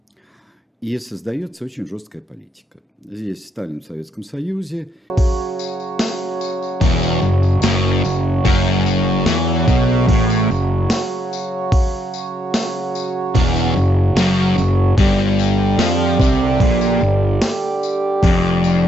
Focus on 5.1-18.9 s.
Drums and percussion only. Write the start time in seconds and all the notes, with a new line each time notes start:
5.17 kick, open hi-hat
5.59 tambourine
5.80 tambourine
5.99 snare, open hi-hat, tambourine
6.41 tambourine
6.62 tambourine
6.81 kick, open hi-hat, tambourine
7.03 tambourine
7.22 tambourine
7.43 tambourine
7.62 snare, open hi-hat, tambourine
8.04 tambourine
8.45 kick, open hi-hat
8.86 tambourine
9.26 snare, open hi-hat, tambourine
9.68 kick, tambourine
10.09 kick, open hi-hat
10.30 tambourine
10.51 tambourine
10.90 snare, open hi-hat, tambourine
11.33 tambourine
11.72 kick, open hi-hat
12.14 tambourine
12.54 snare, open hi-hat, tambourine
12.95 tambourine
13.35 kick, open hi-hat
13.56 tambourine
13.77 tambourine
14.17 snare, open hi-hat, tambourine
14.58 tambourine
14.98 kick, open hi-hat
15.39 tambourine
15.79 snare, open hi-hat, tambourine
16.20 kick, tambourine
16.60 kick, open hi-hat
16.81 tambourine
17.01 tambourine
17.42 snare, open hi-hat, tambourine
17.83 tambourine
18.23 kick, open hi-hat, tambourine
18.43 tambourine
18.64 tambourine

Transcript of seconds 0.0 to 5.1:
И создается очень жесткая политика. Здесь Сталин в Советском Союзе,